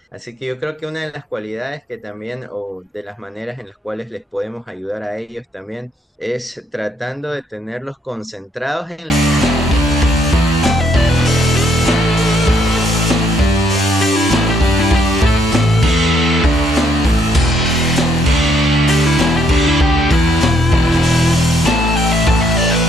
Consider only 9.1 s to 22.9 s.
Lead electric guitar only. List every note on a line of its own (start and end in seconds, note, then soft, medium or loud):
10.64 10.78 G5 medium
10.81 10.95 E5 medium
10.96 11.09 D5 loud
11.09 11.24 B4 medium
11.27 11.55 A4 medium
11.57 12.74 A4 loud
14.01 14.16 G4 medium
14.16 14.45 E4 medium
14.50 14.77 G4 medium
14.80 14.93 E4 medium
14.95 15.23 G4 medium
15.26 16.42 A4 loud
18.89 19.06 G4 medium
19.06 19.35 E4 loud
19.37 19.65 G4 medium
19.68 19.81 E4 loud
19.81 20.11 G4 medium
20.13 21.31 E4 loud
21.66 21.95 A5 medium
21.97 22.11 G5 loud
22.12 22.26 E5 loud
22.27 22.42 A5 loud
22.41 22.56 E5 medium
22.58 22.72 D5 medium
22.71 22.86 B4 medium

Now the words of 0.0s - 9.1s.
Así que yo creo que una de las cualidades que también, o de las maneras en las cuales les podemos ayudar a ellos también, es tratando de tenerlos concentrados en